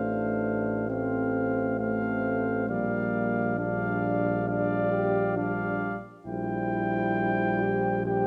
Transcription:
0.00 2.71 A1 soft
0.00 0.86 A3 soft
0.00 0.89 D4 medium
0.00 0.86 C5 soft
0.00 0.86 F5 soft
0.89 1.78 A3 soft
0.89 1.78 C4 medium
0.89 1.78 C5 soft
0.89 1.78 F5 soft
1.80 2.69 A3 soft
1.80 2.67 C4 medium
1.80 2.71 C5 soft
1.80 2.67 F5 soft
2.68 5.99 A#1 medium
2.68 3.57 G3 soft
2.68 3.60 A#3 medium
2.68 3.59 D5 soft
2.68 3.57 F5 soft
3.58 4.46 G3 soft
3.58 4.47 D4 medium
3.58 4.47 D5 soft
3.58 4.46 F5 soft
4.47 5.35 G3 soft
4.47 4.91 D4 medium
4.47 5.36 D5 soft
4.47 5.35 F5 soft
4.92 5.39 G4 medium
5.37 5.97 G3 medium
5.37 5.99 D4 medium
5.37 5.97 D5 soft
5.37 5.98 F5 soft
6.26 8.27 A#1 medium
6.26 8.02 G3 medium
6.26 7.63 E4 medium
6.26 8.03 C5 soft
6.26 8.03 G5 medium
7.61 8.05 G4 medium
8.06 8.27 G3 medium
8.06 8.27 G4 medium
8.06 8.27 C5 soft
8.06 8.27 G5 soft

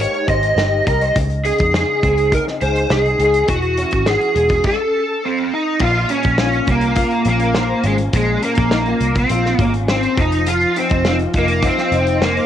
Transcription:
0.00 2.33 G#3 medium
0.00 1.45 D#4 medium
0.00 0.57 G4 medium
0.00 0.29 C5 medium
0.00 0.29 C#5 loud
0.00 closed hi-hat medium
0.14 closed hi-hat soft
0.28 0.51 G#1 medium
0.28 0.87 C5 medium
0.28 0.86 D#5 loud
0.28 kick medium
0.28 closed hi-hat medium
0.43 closed hi-hat soft
0.56 0.80 G1 medium
0.56 1.22 G4 medium
0.56 snare loud
0.87 1.10 C2 medium
0.87 1.02 A#4 medium
0.87 1.14 D#5 medium
0.87 kick medium
0.87 closed hi-hat medium
1.01 1.22 C5 medium
1.01 closed hi-hat medium
1.16 1.51 C#2 medium
1.16 3.49 C#3 medium
1.16 kick loud
1.16 closed hi-hat loud
1.30 closed hi-hat soft
1.45 2.32 D#4 medium
1.45 2.35 G#4 medium
1.45 closed hi-hat medium
1.58 1.83 F2 medium
1.58 kick medium
1.58 closed hi-hat soft
1.74 2.61 G#4 medium
1.74 snare loud
2.03 2.38 C#2 medium
2.03 3.54 C4 medium
2.03 kick medium
2.03 closed hi-hat medium
2.18 closed hi-hat soft
2.32 2.89 D#4 medium
2.32 2.41 A#4 loud
2.32 kick medium
2.32 closed hi-hat medium
2.48 snare soft
2.61 2.85 C#2 medium
2.61 3.19 G#4 medium
2.61 2.89 C5 loud
2.61 closed hi-hat medium
2.76 closed hi-hat soft
2.90 3.14 C2 medium
2.90 3.54 D#4 medium
2.90 3.49 G#4 medium
2.90 snare loud
3.06 closed hi-hat soft
3.19 3.42 C#2 medium
3.19 3.55 G#4 medium
3.19 closed hi-hat medium
3.34 closed hi-hat medium
3.48 3.84 E1 medium
3.48 4.71 E3 medium
3.48 4.09 F#4 medium
3.48 kick loud
3.48 closed hi-hat medium
3.62 closed hi-hat soft
3.77 5.21 C#4 medium
3.77 closed hi-hat medium
3.91 4.16 G#1 medium
3.91 kick medium
3.91 closed hi-hat soft
4.06 4.71 F#4 medium
4.06 4.66 G#4 medium
4.06 snare loud
4.21 closed hi-hat soft
4.35 4.59 E1 medium
4.35 4.70 G#3 medium
4.35 closed hi-hat medium
4.49 kick medium
4.49 closed hi-hat soft
4.64 5.49 A4 medium
4.64 kick loud
4.64 crash medium
5.25 5.51 C4 medium
5.54 5.83 D#4 medium
5.79 6.04 A#1 medium
5.79 8.12 A#2 medium
5.79 6.08 F4 loud
5.79 kick loud
5.79 crash medium
6.09 6.38 C#4 medium
6.09 6.66 C#4 medium
6.09 closed hi-hat medium
6.23 6.60 A#1 medium
6.23 kick medium
6.23 closed hi-hat soft
6.38 6.66 C#4 medium
6.38 6.95 F4 medium
6.38 snare loud
6.53 closed hi-hat soft
6.67 7.03 C2 medium
6.67 7.27 A#3 loud
6.67 7.25 C#4 medium
6.67 kick medium
6.67 closed hi-hat medium
6.81 closed hi-hat soft
6.96 8.71 F4 medium
6.96 kick medium
6.96 closed hi-hat medium
7.11 closed hi-hat soft
7.25 7.73 A#1 medium
7.25 7.82 C#4 medium
7.25 closed hi-hat medium
7.29 7.86 A#3 loud
7.39 closed hi-hat soft
7.54 9.89 C5 medium
7.54 snare loud
7.83 8.07 G#1 medium
7.83 7.94 G#3 medium
7.83 8.42 C#4 medium
7.83 closed hi-hat medium
7.98 closed hi-hat medium
8.13 8.37 A#1 medium
8.13 10.23 A#2 medium
8.13 8.43 G#3 medium
8.13 kick loud
8.13 closed hi-hat loud
8.42 9.18 A#3 medium
8.42 9.01 C#4 medium
8.42 closed hi-hat medium
8.55 8.93 A#1 medium
8.55 kick medium
8.55 closed hi-hat soft
8.71 8.88 D#4 medium
8.71 snare loud
8.86 9.30 F4 medium
8.86 closed hi-hat soft
9.00 9.24 C2 medium
9.00 closed hi-hat medium
9.15 9.59 C4 medium
9.15 kick medium
9.15 closed hi-hat medium
9.29 9.53 A#1 loud
9.29 10.79 F4 medium
9.29 closed hi-hat medium
9.46 snare soft
9.59 10.05 G#1 medium
9.59 9.71 A#3 medium
9.59 10.24 C#4 medium
9.59 kick medium
9.59 closed hi-hat medium
9.74 closed hi-hat medium
9.88 10.19 C4 medium
9.88 12.21 C5 medium
9.88 snare loud
10.03 closed hi-hat soft
10.17 10.64 F1 medium
10.17 10.46 F3 medium
10.17 10.48 D#4 medium
10.17 kick loud
10.17 closed hi-hat medium
10.32 closed hi-hat medium
10.46 12.46 F3 medium
10.46 10.77 F4 loud
10.46 closed hi-hat medium
10.61 closed hi-hat soft
10.76 11.06 C4 medium
10.76 11.34 D#4 medium
10.76 closed hi-hat medium
10.90 11.26 F1 medium
10.90 kick medium
10.90 closed hi-hat medium
11.05 11.15 C4 medium
11.05 11.64 F4 medium
11.05 snare loud
11.19 closed hi-hat soft
11.34 11.69 F1 medium
11.34 11.91 D#4 medium
11.34 kick medium
11.34 closed hi-hat medium
11.38 11.66 A#3 medium
11.48 closed hi-hat medium
11.62 12.24 C4 medium
11.62 12.46 F4 medium
11.62 kick medium
11.62 closed hi-hat medium
11.78 snare soft
11.92 12.38 F1 medium
11.92 12.46 D#4 medium
11.92 closed hi-hat medium
12.07 closed hi-hat soft
12.21 12.46 A#3 medium
12.21 12.46 C5 medium
12.21 snare loud
12.37 closed hi-hat soft

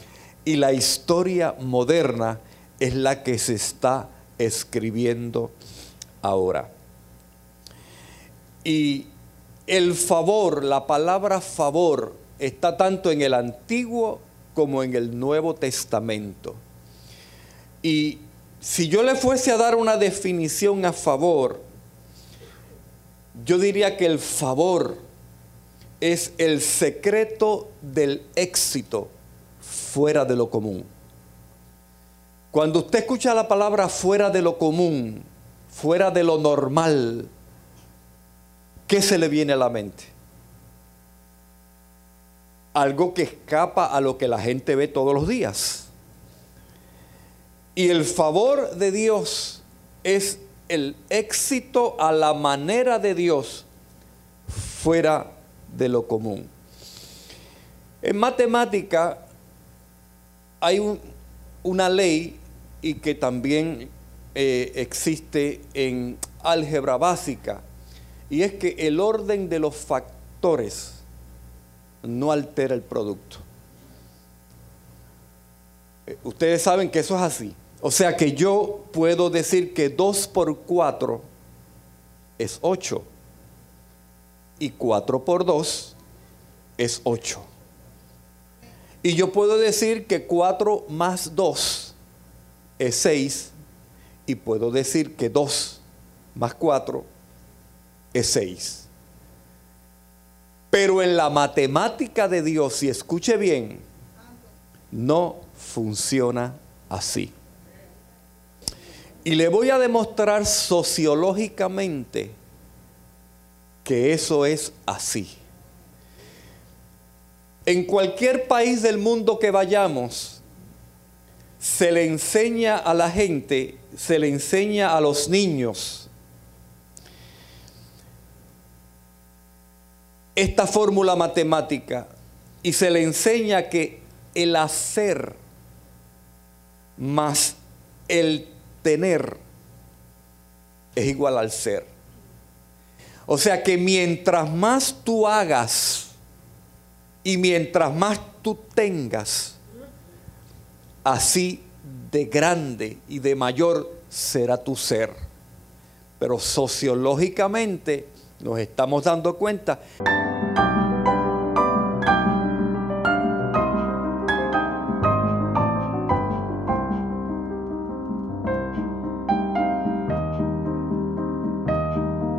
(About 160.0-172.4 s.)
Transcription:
160.00 160.52 G2 medium
160.00 160.42 G3 medium
160.00 160.25 B3 soft
160.00 160.08 D4 soft
160.00 160.62 G4 soft
160.00 160.18 B4 medium
160.00 160.61 F#5 medium
160.00 160.58 G5 medium
160.00 160.57 D6 medium
160.00 160.61 F#6 medium
160.00 160.56 G6 medium
160.06 160.35 D4 medium
160.06 160.54 A5 medium
160.06 160.57 A6 loud
160.25 160.52 B3 soft
160.42 160.58 G3 soft
160.56 162.03 B1 medium
160.56 161.04 G5 medium
160.56 161.04 D6 medium
160.56 161.07 G6 loud
160.76 161.02 G3 medium
160.92 161.18 B3 medium
161.06 161.35 D4 medium
161.06 161.54 B4 medium
161.06 161.54 G5 medium
161.06 161.56 B5 medium
161.25 161.51 G4 medium
161.43 161.69 D4 medium
161.56 161.84 B3 medium
161.56 161.97 D5 medium
161.56 161.97 B5 medium
161.56 162.00 D6 loud
161.75 162.01 G3 medium
161.92 162.08 B2 soft
162.02 162.08 G#6 medium
162.07 163.53 B1 medium
162.07 163.03 G5 medium
162.07 163.03 D6 medium
162.07 163.07 G6 loud
162.25 162.52 G3 medium
162.41 162.68 D4 soft
162.59 162.85 G3 medium
162.74 163.01 G4 medium
162.90 163.17 D5 medium
163.05 163.33 D4 medium
163.05 163.52 F5 medium
163.05 163.55 F6 loud
163.24 163.50 G3 soft
163.39 163.56 B2 soft
163.54 165.02 C2 medium
163.54 164.25 D#5 medium
163.54 164.25 C6 medium
163.54 164.28 D#6 medium
163.73 163.98 G3 medium
163.88 164.14 C4 medium
164.04 164.31 D#4 medium
164.22 164.48 G4 soft
164.28 164.53 G#5 medium
164.28 164.54 G#6 loud
164.38 164.65 C5 medium
164.53 164.82 D#4 medium
164.53 165.02 G5 medium
164.53 165.02 D#6 medium
164.53 165.05 G6 medium
164.71 164.99 C4 soft
164.88 165.06 G3 soft
165.02 165.54 G#1 medium
165.02 165.53 D#5 medium
165.02 165.53 C6 medium
165.02 165.56 D#6 medium
165.22 165.50 G#3 soft
165.40 165.56 C4 soft
165.40 165.56 D#4 soft
165.55 166.09 A1 medium
165.55 166.06 D5 medium
165.55 166.06 A5 medium
165.55 166.10 D6 medium
165.75 166.03 C4 soft
165.93 166.09 D4 soft
165.93 166.09 F#4 soft
166.09 166.68 G1 medium
166.09 166.65 B4 medium
166.09 166.65 G5 medium
166.09 166.68 B5 medium
166.30 166.61 G3 soft
166.49 166.67 D4 soft
166.49 166.68 F4 soft
166.67 168.43 C2 medium
166.67 168.15 C5 medium
166.67 168.15 G5 medium
166.67 168.18 C6 medium
166.90 167.22 G3 soft
167.10 167.42 C4 soft
167.29 167.61 D#4 soft
167.50 167.81 G4 soft
167.71 168.02 D#4 soft
167.89 168.21 C4 soft
168.09 168.41 G3 soft
168.29 168.48 G2 soft
168.44 170.05 C2 soft
168.44 169.29 C5 medium
168.77 169.01 G3 soft
168.77 169.01 D#4 soft
169.03 169.27 C4 soft
169.03 169.28 D#4 soft
169.29 169.55 G3 soft
169.29 169.55 D#4 soft
169.29 169.57 G5 medium
169.55 169.82 C4 soft
169.55 169.82 D#4 soft
169.55 170.10 F5 medium
169.85 170.09 G3 soft
169.85 170.09 D#4 soft
170.08 171.63 D#2 medium
170.08 171.42 D#5 medium
170.39 170.62 G3 soft
170.39 170.63 D#4 soft
170.65 170.88 C4 soft
170.65 170.88 D#4 soft
170.91 171.14 G3 soft
170.91 171.14 D#4 soft
171.17 171.40 C4 soft
171.17 171.41 D#4 soft
171.43 171.67 G3 soft
171.43 171.67 D#4 soft
171.66 172.38 D#2 medium
171.66 172.38 D#5 medium
171.95 172.18 G3 soft
171.95 172.18 D#4 soft
172.21 172.38 A#3 soft
172.21 172.38 D#4 soft

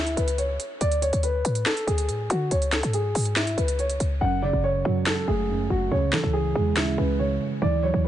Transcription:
0.00 0.16 D2 loud
0.00 0.16 E4 medium
0.07 closed hi-hat medium
0.17 0.58 C#2 loud
0.17 0.36 B4 medium
0.17 closed hi-hat medium
0.28 closed hi-hat medium
0.38 0.78 C#5 medium
0.38 closed hi-hat medium
0.60 closed hi-hat medium
0.81 1.12 D2 loud
0.81 1.00 D5 medium
0.81 closed hi-hat medium
0.92 closed hi-hat medium
1.02 1.22 C#5 medium
1.02 closed hi-hat medium
1.13 1.44 D2 loud
1.13 closed hi-hat medium
1.23 1.64 B4 medium
1.23 closed hi-hat medium
1.45 1.65 A2 loud
1.45 closed hi-hat medium
1.55 closed hi-hat medium
1.66 1.85 A4 loud
1.66 finger snap medium
1.66 snare loud
1.66 closed hi-hat medium
1.77 closed hi-hat medium
1.87 2.10 D2 loud
1.87 2.27 G#4 medium
1.87 closed hi-hat medium
1.98 closed hi-hat medium
2.09 2.29 A2 loud
2.09 closed hi-hat medium
2.30 2.50 D3 loud
2.30 2.49 F#4 medium
2.30 closed hi-hat medium
2.51 2.82 C#2 loud
2.51 2.71 C#5 medium
2.51 closed hi-hat medium
2.62 closed hi-hat medium
2.73 2.92 A4 medium
2.73 finger snap medium
2.73 snare medium
2.73 closed hi-hat medium
2.83 3.14 G#2 loud
2.83 closed hi-hat medium
2.93 3.34 G#4 medium
2.93 closed hi-hat medium
3.15 3.56 G#2 loud
3.15 open hi-hat loud
3.25 closed hi-hat medium
3.36 3.56 E4 medium
3.36 finger snap medium
3.36 snare loud
3.36 closed hi-hat medium
3.47 closed hi-hat medium
3.57 3.98 C#2 loud
3.57 3.77 B4 medium
3.57 closed hi-hat medium
3.68 closed hi-hat medium
3.79 4.19 C#5 medium
3.79 closed hi-hat soft
3.90 closed hi-hat medium
4.00 4.21 C#2 loud
4.00 closed hi-hat medium
4.21 4.52 F#1 loud
4.21 5.05 F#2 medium
4.21 4.41 F#5 medium
4.42 5.49 C#3 medium
4.42 4.62 D5 medium
4.53 4.84 F#1 loud
4.64 5.04 C#5 medium
4.85 5.26 F#2 loud
4.85 5.92 F#3 loud
5.06 5.47 F#2 medium
5.06 5.26 A4 medium
5.06 finger snap medium
5.06 snare loud
5.28 5.69 F#1 loud
5.28 5.92 A3 medium
5.28 5.68 G#4 medium
5.49 5.92 F#2 medium
5.70 5.91 F#1 loud
5.70 5.90 F#4 medium
5.91 6.14 C#2 loud
5.91 6.75 C#3 medium
5.91 6.11 C#5 medium
6.12 6.23 C#3 loud
6.12 7.19 E3 medium
6.12 6.32 A4 medium
6.12 finger snap medium
6.12 snare medium
6.24 6.54 C#2 loud
6.33 6.74 G#4 medium
6.55 6.78 E2 loud
6.55 7.62 G#3 medium
6.77 6.97 D2 loud
6.77 7.18 C#3 medium
6.77 6.97 E4 medium
6.77 finger snap medium
6.77 snare loud
6.98 7.39 C#2 loud
6.98 7.62 C#4 medium
6.98 7.17 B4 medium
7.19 7.62 C#3 medium
7.19 7.59 C#5 medium
7.62 7.93 D2 loud
7.62 8.08 E3 medium
7.62 7.81 D5 medium
7.83 8.08 F#3 medium
7.83 8.03 C#5 medium
7.94 8.08 D2 loud
8.04 8.08 B4 medium

